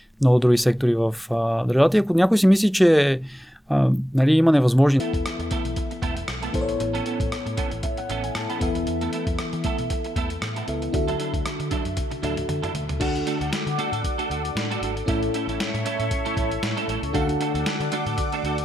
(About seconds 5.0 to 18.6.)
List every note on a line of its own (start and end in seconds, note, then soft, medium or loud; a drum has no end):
5.00 5.47 E3 medium
5.00 5.11 A3 medium
5.00 6.50 B3 medium
5.00 5.11 B3 medium
5.00 6.51 E4 medium
5.00 5.11 E4 medium
5.00 6.51 A4 medium
5.00 5.11 A4 medium
5.00 6.51 E5 medium
5.00 closed hi-hat medium
5.13 5.22 E1 medium
5.13 muted clean electric guitar stroke soft
5.13 kick medium
5.13 closed hi-hat medium
5.25 muted fingered electric bass stroke soft
5.25 muted clean electric guitar stroke soft
5.25 cross-stick loud
5.25 closed hi-hat medium
5.39 5.48 E2 medium
5.39 muted clean electric guitar stroke soft
5.39 closed hi-hat soft
5.51 5.65 A3 medium
5.51 5.65 B3 medium
5.51 5.65 E4 medium
5.51 5.64 A4 medium
5.51 kick medium
5.51 closed hi-hat medium
5.65 5.74 B1 medium
5.65 muted clean electric guitar stroke soft
5.65 closed hi-hat medium
5.76 muted clean electric guitar stroke soft
5.76 kick medium
5.76 closed hi-hat medium
5.91 muted clean electric guitar stroke soft
5.91 closed hi-hat soft
6.02 6.22 E1 medium
6.02 6.17 A3 medium
6.02 6.16 B3 medium
6.02 6.16 E4 medium
6.02 6.15 A4 medium
6.02 kick medium
6.02 closed hi-hat medium
6.16 muted clean electric guitar stroke soft
6.16 closed hi-hat medium
6.28 6.47 B1 medium
6.28 muted clean electric guitar stroke soft
6.28 cross-stick loud
6.28 closed hi-hat medium
6.42 6.54 A3 medium
6.42 6.53 B3 medium
6.42 6.54 E4 medium
6.42 6.54 A4 medium
6.42 closed hi-hat soft
6.53 6.74 A1 medium
6.53 7.28 A2 medium
6.53 8.56 B3 medium
6.53 8.57 E4 medium
6.53 8.57 A4 medium
6.53 6.62 C5 medium
6.53 muted clean electric guitar stroke soft
6.53 kick medium
6.53 closed hi-hat medium
6.61 8.61 C#5 medium
6.68 muted clean electric guitar stroke soft
6.68 closed hi-hat soft
6.80 6.99 A1 medium
6.80 muted clean electric guitar stroke soft
6.80 closed hi-hat medium
6.93 7.05 E3 medium
6.93 7.05 B3 medium
6.93 7.05 C#4 medium
6.93 7.06 A4 medium
6.93 closed hi-hat soft
7.06 7.17 E3 medium
7.06 7.18 B3 medium
7.06 7.18 C#4 medium
7.06 7.18 A4 medium
7.06 closed hi-hat medium
7.20 7.29 A1 medium
7.20 muted clean electric guitar stroke soft
7.20 kick medium
7.20 closed hi-hat medium
7.32 muted clean electric guitar stroke soft
7.32 cross-stick medium
7.32 closed hi-hat medium
7.45 7.55 A2 medium
7.45 muted clean electric guitar stroke soft
7.45 closed hi-hat soft
7.57 7.72 E3 medium
7.57 7.72 B3 medium
7.57 7.71 C#4 medium
7.57 7.71 A4 medium
7.57 kick medium
7.57 closed hi-hat medium
7.71 7.81 A1 medium
7.71 muted clean electric guitar stroke soft
7.71 closed hi-hat soft
7.83 7.97 E5 medium
7.83 muted clean electric guitar stroke soft
7.83 kick medium
7.83 closed hi-hat medium
7.97 8.22 F#5 medium
7.97 muted clean electric guitar stroke soft
7.97 closed hi-hat soft
8.09 8.29 A1 medium
8.09 8.24 E3 medium
8.09 8.24 B3 medium
8.09 8.23 C#4 medium
8.09 8.23 A4 medium
8.09 closed hi-hat medium
8.24 8.35 G#5 medium
8.24 muted clean electric guitar stroke soft
8.24 closed hi-hat medium
8.35 8.46 A2 medium
8.35 8.49 A5 medium
8.35 muted clean electric guitar stroke soft
8.35 cross-stick loud
8.35 closed hi-hat medium
8.49 8.61 E3 medium
8.49 8.60 B3 medium
8.49 8.61 C#4 medium
8.49 8.61 A4 medium
8.49 8.74 B5 medium
8.49 closed hi-hat soft
8.60 8.72 E1 medium
8.60 9.35 E3 medium
8.60 10.64 B3 medium
8.60 10.64 E4 medium
8.60 10.64 A4 medium
8.60 10.65 E5 medium
8.60 muted clean electric guitar stroke soft
8.60 kick medium
8.60 closed hi-hat medium
8.75 8.84 D#1 medium
8.75 muted clean electric guitar stroke soft
8.75 closed hi-hat soft
8.87 9.06 E2 medium
8.87 muted clean electric guitar stroke soft
8.87 closed hi-hat medium
9.01 9.11 A3 medium
9.01 9.12 B3 medium
9.01 9.12 E4 medium
9.01 9.12 A4 medium
9.01 closed hi-hat soft
9.12 9.24 A3 medium
9.12 9.24 B3 medium
9.12 9.25 E4 medium
9.12 9.25 A4 medium
9.12 closed hi-hat medium
9.27 9.36 E2 medium
9.27 muted clean electric guitar stroke medium
9.27 kick medium
9.27 closed hi-hat medium
9.39 muted clean electric guitar stroke soft
9.39 cross-stick medium
9.39 closed hi-hat medium
9.53 9.62 E3 medium
9.53 muted clean electric guitar stroke soft
9.53 closed hi-hat medium
9.64 9.79 A3 medium
9.64 9.78 B3 medium
9.64 9.78 E4 medium
9.64 9.78 A4 medium
9.64 kick medium
9.64 closed hi-hat medium
9.79 9.88 B2 medium
9.79 muted clean electric guitar stroke soft
9.79 closed hi-hat medium
9.90 muted clean electric guitar stroke soft
9.90 kick medium
9.90 closed hi-hat medium
10.04 muted clean electric guitar stroke soft
10.04 closed hi-hat soft
10.16 10.36 E2 medium
10.16 10.31 A3 medium
10.16 10.31 B3 medium
10.16 10.30 E4 medium
10.16 10.30 A4 medium
10.16 kick medium
10.16 closed hi-hat medium
10.30 muted clean electric guitar stroke soft
10.30 closed hi-hat medium
10.42 10.61 A2 medium
10.42 muted clean electric guitar stroke soft
10.42 cross-stick loud
10.42 closed hi-hat medium
10.56 10.67 A3 medium
10.56 10.67 B3 medium
10.56 10.67 E4 medium
10.56 10.67 A4 medium
10.56 closed hi-hat medium
10.68 10.87 C#2 medium
10.68 10.94 B3 medium
10.68 10.94 E4 soft
10.68 10.93 A4 soft
10.68 10.94 E5 medium
10.68 muted clean electric guitar stroke soft
10.68 closed hi-hat medium
10.82 muted clean electric guitar stroke soft
10.82 closed hi-hat soft
10.92 11.13 D2 medium
10.92 11.67 D3 medium
10.92 12.20 D4 medium
10.92 12.20 F#4 medium
10.92 12.21 A4 medium
10.92 12.21 E5 medium
10.92 muted clean electric guitar stroke soft
10.92 kick loud
10.92 closed hi-hat medium
11.08 11.18 F#3 medium
11.08 11.18 D4 medium
11.08 11.19 E4 medium
11.08 11.19 A4 medium
11.08 closed hi-hat soft
11.19 11.31 F#3 medium
11.19 11.31 D4 medium
11.19 11.31 E4 medium
11.19 11.32 A4 medium
11.19 closed hi-hat medium
11.33 11.42 D2 medium
11.33 muted clean electric guitar stroke soft
11.33 kick medium
11.33 closed hi-hat medium
11.45 muted clean electric guitar stroke soft
11.45 cross-stick medium
11.45 closed hi-hat medium
11.59 11.68 D3 medium
11.59 muted clean electric guitar stroke soft
11.59 closed hi-hat soft
11.71 11.86 F#3 medium
11.71 11.85 D4 medium
11.71 11.84 E4 medium
11.71 11.84 A4 medium
11.71 kick medium
11.71 closed hi-hat medium
11.85 11.94 F#2 medium
11.85 muted clean electric guitar stroke soft
11.85 closed hi-hat medium
11.96 muted clean electric guitar stroke soft
11.96 kick medium
11.96 closed hi-hat medium
11.96 high tom soft
12.11 muted clean electric guitar stroke soft
12.11 closed hi-hat soft
12.11 high tom soft
12.22 12.42 D2 medium
12.22 12.37 F#3 medium
12.22 12.98 D4 medium
12.22 12.37 D4 medium
12.22 12.36 E4 medium
12.22 12.99 F#4 soft
12.22 13.00 A4 soft
12.22 12.36 A4 medium
12.22 13.01 E5 medium
12.22 closed hi-hat medium
12.22 mid tom medium
12.37 muted clean electric guitar stroke soft
12.37 closed hi-hat medium
12.37 mid tom medium
12.48 12.60 D3 medium
12.48 muted clean electric guitar stroke soft
12.48 closed hi-hat medium
12.48 mid tom medium
12.62 12.73 F#3 medium
12.62 12.74 D4 medium
12.62 12.73 E4 medium
12.62 12.74 A4 medium
12.62 closed hi-hat soft
12.62 mid tom medium
12.74 12.85 D2 medium
12.74 muted clean electric guitar stroke soft
12.74 closed hi-hat medium
12.74 floor tom medium
12.88 12.98 C#2 medium
12.88 muted clean electric guitar stroke soft
12.88 closed hi-hat soft
12.88 floor tom medium
13.00 13.20 D2 medium
13.00 13.75 D3 medium
13.00 13.15 A3 medium
13.00 15.03 D4 medium
13.00 13.14 D4 medium
13.00 15.03 F#4 medium
13.00 13.14 F#4 medium
13.00 18.65 A4 medium
13.00 15.04 A4 medium
13.00 13.13 A4 medium
13.00 15.06 D5 medium
13.00 15.06 F#5 medium
13.00 15.04 F#5 medium
13.00 15.06 D6 medium
13.00 kick loud
13.00 closed hi-hat medium
13.00 crash medium
13.14 muted clean electric guitar stroke soft
13.14 closed hi-hat soft
13.26 13.38 A3 medium
13.26 13.38 D4 medium
13.26 13.38 F#4 medium
13.26 13.38 A4 medium
13.26 closed hi-hat medium
13.40 13.49 D2 medium
13.40 13.51 A3 medium
13.40 13.50 D4 medium
13.40 13.50 F#4 medium
13.40 13.50 A4 medium
13.40 closed hi-hat medium
13.52 muted fingered electric bass stroke soft
13.52 muted clean electric guitar stroke soft
13.52 snare medium
13.52 closed hi-hat medium
13.66 13.75 D3 loud
13.66 muted clean electric guitar stroke soft
13.66 closed hi-hat soft
13.78 13.92 A3 medium
13.78 13.92 D4 medium
13.78 13.91 F#4 medium
13.78 13.91 A4 medium
13.78 closed hi-hat medium
13.92 14.01 A2 medium
13.92 14.02 A3 medium
13.92 14.02 D4 medium
13.92 14.02 F#4 medium
13.92 14.02 A4 medium
13.92 closed hi-hat medium
14.03 muted clean electric guitar stroke soft
14.03 kick medium
14.03 closed hi-hat medium
14.18 14.28 A3 medium
14.18 14.29 D4 medium
14.18 14.29 F#4 medium
14.18 14.30 A4 medium
14.18 closed hi-hat soft
14.30 14.49 D2 medium
14.30 14.41 A3 medium
14.30 14.42 D4 medium
14.30 14.42 F#4 medium
14.30 14.42 A4 medium
14.30 closed hi-hat medium
14.44 muted clean electric guitar stroke soft
14.44 closed hi-hat medium
14.55 14.75 A2 medium
14.55 muted clean electric guitar stroke soft
14.55 snare loud
14.55 closed hi-hat medium
14.70 14.81 A3 medium
14.70 14.82 D4 medium
14.70 14.82 F#4 medium
14.70 14.82 A4 medium
14.70 closed hi-hat medium
14.81 15.01 G#1 medium
14.81 14.94 A3 medium
14.81 14.94 D4 medium
14.81 14.94 F#4 medium
14.81 14.94 A4 medium
14.81 closed hi-hat medium
14.96 muted clean electric guitar stroke soft
14.96 closed hi-hat medium
15.06 15.27 A1 medium
15.06 15.81 A2 medium
15.06 15.23 A3 medium
15.06 17.10 C#4 medium
15.06 15.22 C#4 medium
15.06 17.10 E4 medium
15.06 15.22 E4 medium
15.06 17.11 A4 medium
15.06 15.22 A4 medium
15.06 17.12 C#5 medium
15.06 17.12 E5 medium
15.06 17.11 E5 medium
15.06 17.12 C#6 medium
15.06 kick loud
15.06 closed hi-hat medium
15.23 muted clean electric guitar stroke soft
15.23 closed hi-hat soft
15.34 15.45 A3 medium
15.34 15.45 C#4 medium
15.34 15.46 E4 medium
15.34 15.46 A4 medium
15.34 closed hi-hat medium
15.47 15.56 A1 medium
15.47 15.58 A3 medium
15.47 15.58 C#4 medium
15.47 15.58 E4 medium
15.47 15.57 A4 medium
15.47 closed hi-hat medium
15.60 muted clean electric guitar stroke soft
15.60 snare medium
15.60 closed hi-hat medium
15.74 15.83 A2 medium
15.74 muted clean electric guitar stroke soft
15.74 closed hi-hat soft
15.85 15.99 A3 medium
15.85 15.98 C#4 medium
15.85 15.98 E4 medium
15.85 15.98 A4 medium
15.85 closed hi-hat medium
15.99 16.08 A2 medium
15.99 16.09 A3 medium
15.99 16.09 C#4 medium
15.99 16.09 E4 medium
15.99 16.09 A4 medium
15.99 closed hi-hat medium
16.11 muted clean electric guitar stroke soft
16.11 kick medium
16.11 closed hi-hat medium
16.25 16.36 A3 medium
16.25 16.36 C#4 medium
16.25 16.37 E4 medium
16.25 16.37 A4 medium
16.25 closed hi-hat soft
16.37 16.56 A1 medium
16.37 16.48 A3 medium
16.37 16.49 C#4 medium
16.37 16.49 E4 medium
16.37 16.49 A4 medium
16.37 kick medium
16.37 closed hi-hat medium
16.51 muted clean electric guitar stroke soft
16.51 closed hi-hat medium
16.62 16.73 A2 medium
16.62 muted clean electric guitar stroke soft
16.62 snare loud
16.62 closed hi-hat medium
16.76 16.87 A3 medium
16.76 16.87 C#4 medium
16.76 16.88 E4 medium
16.76 16.88 A4 medium
16.76 closed hi-hat medium
16.88 16.99 A1 medium
16.88 17.00 A3 medium
16.88 17.00 C#4 medium
16.88 17.00 E4 medium
16.88 17.01 A4 medium
16.88 closed hi-hat medium
17.02 17.11 C#2 medium
17.02 muted clean electric guitar stroke soft
17.02 closed hi-hat soft
17.13 17.34 D2 loud
17.13 17.88 D3 medium
17.13 17.29 A3 medium
17.13 18.65 D4 medium
17.13 17.28 D4 medium
17.13 18.65 F#4 medium
17.13 17.28 F#4 medium
17.13 18.65 A4 medium
17.13 17.28 A4 medium
17.13 18.65 D5 medium
17.13 17.22 F5 medium
17.13 18.65 F#5 medium
17.13 18.65 D6 medium
17.13 kick loud
17.13 closed hi-hat medium
17.22 18.65 F#5 medium
17.29 muted clean electric guitar stroke soft
17.29 closed hi-hat soft
17.40 17.52 A3 medium
17.40 17.52 D4 medium
17.40 17.52 F#4 medium
17.40 17.52 A4 medium
17.40 closed hi-hat medium
17.54 17.63 D2 medium
17.54 17.64 A3 medium
17.54 17.64 D4 medium
17.54 17.64 F#4 medium
17.54 17.64 A4 medium
17.54 closed hi-hat medium
17.66 snare loud
17.66 closed hi-hat loud
17.80 17.89 D3 loud
17.80 muted clean electric guitar stroke soft
17.80 closed hi-hat medium
17.92 18.06 A3 medium
17.92 18.06 D4 medium
17.92 18.06 F#4 medium
17.92 18.05 A4 medium
17.92 closed hi-hat medium
18.06 18.15 A2 medium
18.06 18.16 A3 medium
18.06 18.16 D4 medium
18.06 18.16 F#4 medium
18.06 18.16 A4 medium
18.06 closed hi-hat medium
18.18 muted clean electric guitar stroke soft
18.18 kick medium
18.18 closed hi-hat medium
18.32 18.43 A3 medium
18.32 18.44 D4 medium
18.32 18.44 F#4 medium
18.32 18.45 A4 medium
18.32 closed hi-hat soft
18.43 18.63 D2 medium
18.43 18.56 A3 medium
18.43 18.56 D4 medium
18.43 18.56 F#4 medium
18.43 18.56 A4 medium
18.43 closed hi-hat medium
18.58 muted clean electric guitar stroke soft
18.58 closed hi-hat medium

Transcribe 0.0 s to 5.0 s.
много други сектори в държавата. И ако някой си мисли, че а, нали, има невъзможни